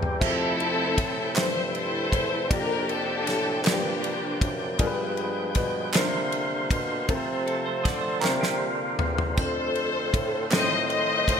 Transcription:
Already playing: E2 E3 G3 C4 G4 A5 A#5 C6 D6 E6
0.02 G5, floor tom
0.20 F2 C3 F3 A3 C4 E4 G4 G#4 A4 C5 E5 G5, kick, crash
0.27 A4
0.60 ride
0.98 A2, kick, ride
1.34 G2 F3 G4 A4 C5 E5, snare, clap, ride
1.74 E4 A4 C5, ride
2.12 E2, kick, ride
2.49 F2 F3 A#3 D4 F4 G4 A#4 D5, kick, ride
2.89 D4 A4, ride
3.27 A2, snare, ride
3.64 G2 A#3 D4 F4 G4 A#4 B4, snare, clap, ride
3.69 G4 C5
4.04 ride
4.41 F#2, kick, ride
4.78 G2 F3 G#3 B3 D4 F4 G4 G#4 A#4, kick, ride
4.86 B4
5.17 ride
5.55 B2, kick, ride
5.92 C3 D3 A#3 D4 F4 G4 A#4 C5, snare, clap, ride
6.32 ride
6.71 B2, kick, ride
7.08 C3 F3 A3 C4 F4 A4 A#4, kick, ride
7.15 C5
7.47 A4, ride
7.66 C5
7.84 D3 D5, kick, snare, ride
8.01 C5
8.20 C3 D3 A#3 C4 D4 F4 G4 A#4, clap
8.24 snare
8.41 G4, snare
8.99 E2, floor tom
9.18 floor tom
9.35 F2 A3 C4 D4 F4 A4 C5, kick, splash
9.39 A4 C5
9.75 ride
10.14 A2, kick, ride
10.50 A2 D#3 A3 C4 D#4 F4 A4 A#4 C5 D#5, snare, clap, ride
10.58 C5
10.89 C5 D#5, ride
11.28 A2, kick, ride

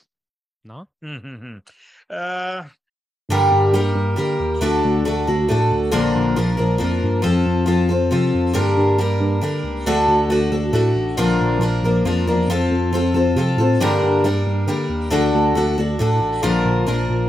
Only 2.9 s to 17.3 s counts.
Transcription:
3.29 G2 D3 G3 A#3 G4 A#4
3.51 G2
3.73 G2 G3 A#3 G4 A#4
3.95 G2
4.16 D3 G3 A#3 G4 A#4
4.39 D#2
4.61 D2 D3 A3 D4 F#4 A4
4.84 D2
5.05 D2 A3 D4 F#4 A4
5.27 D2 D4 F#4 A4
5.48 A2 A3 D4 F#4 A4
5.71 D2
5.92 A#1 A#2 D3 F3 A#3 D4 A#4
6.15 A#1
6.36 A#1 F3 A#3 D4 A#4
6.57 A#1 F3 A#3 D4 A#4
6.78 F2 F3 A#3 D4 A#4
7.03 G2
7.22 F2 F3 C4 F4 A4
7.46 F2
7.66 F2 F3 C4 F4 A4
7.89 F2 C4 F4 A4
8.11 C3 F3 C4 F4 A4
8.34 F2
8.53 G2 D3 G3 A#3 D4 A#4
8.76 G2
8.98 G2 G3 A#3 D4 A#4
9.20 G2
9.41 D3 G3 A#3 D4 A#4
9.63 C#2
9.86 D2 D3 A3 D4 F#4 A4
10.07 D2
10.29 D2 A3 D4 F#4 A4
10.51 D2 D4 F#4 A4
10.72 A2 A3 D4 F#4 A4
10.95 A1
11.17 A#1 A#2 D3 F3 A#3 D4 A#4
11.39 A#1
11.60 A#1 F3 A#3 D4 A#4
11.82 A#1 A#3 D4 A#4
11.86 F3
12.05 F2 F3 A#3 D4 A#4
12.26 E2 F3 A#3 D4 A#4
12.48 F2 F3 C4 F4 A4
12.70 F2
12.92 F2 F3 C4 F4 A4
13.14 F2 C4 F4 A4
13.36 C3 F3 C4 F4 A4
13.57 A2 C4 F4 A4
13.80 G2 D3 G3 A#3 D4 A#4
14.03 G2
14.24 G2 G3 A#3 D4 A#4
14.46 G2
14.67 D3 G3 A#3 D4 A#4
14.89 D#2
15.10 D2 D3 A3 D4 F#4 A4
15.34 D2
15.55 D2 A3 D4 F#4 A4
15.77 D2 D4 F#4 A4
15.99 A2 A3 D4 F#4 A4
16.21 A1
16.43 A#1 A#2 D3 F3 A#3 D4 A#4
16.65 A#1
16.87 A#1 F3 A#3 D4 A#4
17.09 A#1

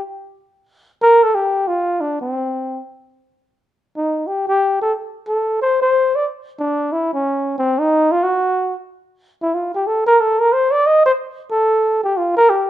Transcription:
1.02 A#4
1.23 A4
1.35 G4
1.68 F4
2.01 D4
2.21 C4
3.96 D#4
4.27 G4
4.48 G4
4.82 A4
5.28 A4
5.62 C5
5.82 C5
6.16 D5
6.60 D4
6.92 E4
7.14 C#4
7.58 C4
7.79 D#4
8.12 F4
8.23 F#4
9.42 E4
9.55 F4
9.75 G4
9.87 A4
10.06 A#4
10.20 A4
10.39 A#4
10.53 C5
10.72 D5
10.87 D#5
11.06 C5
11.51 A4
12.04 G4
12.17 F4
12.36 A#4
12.50 G4

